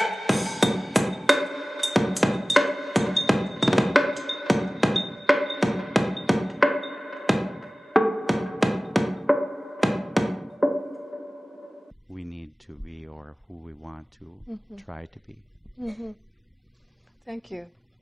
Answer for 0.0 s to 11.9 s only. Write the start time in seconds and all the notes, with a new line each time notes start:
0.29 kick, crash
0.63 kick, closed hi-hat, claves
0.96 kick, closed hi-hat
1.29 snare, closed hi-hat, claves
1.83 closed hi-hat, claves
1.96 kick
2.17 closed hi-hat
2.23 kick
2.50 closed hi-hat, claves
2.56 snare
2.96 kick, closed hi-hat
3.17 claves
3.29 kick
3.63 kick, closed hi-hat, claves
3.68 kick
3.73 kick
3.78 kick
3.96 snare
4.17 closed hi-hat
4.29 claves
4.50 kick, closed hi-hat
4.83 kick, closed hi-hat
4.96 claves
5.29 snare, closed hi-hat
5.50 claves
5.63 kick, closed hi-hat
5.96 kick, closed hi-hat
6.17 claves
6.29 kick
6.50 closed hi-hat
6.63 snare
6.83 claves
7.17 closed hi-hat
7.29 kick, claves
7.62 closed hi-hat
7.96 snare, closed hi-hat, claves
8.29 kick
8.63 kick, claves
8.74 claves
8.85 claves
8.96 kick
9.17 closed hi-hat, claves
9.29 snare
9.63 closed hi-hat
9.83 kick, claves
9.96 closed hi-hat
10.17 kick
10.29 closed hi-hat
10.50 claves
10.63 snare, closed hi-hat
10.69 closed hi-hat
10.74 closed hi-hat
10.83 closed hi-hat
10.85 closed hi-hat
10.92 closed hi-hat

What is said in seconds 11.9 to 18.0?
we need to be or who we want to mm-hmm. try to be. Mm-hmm. Thank you.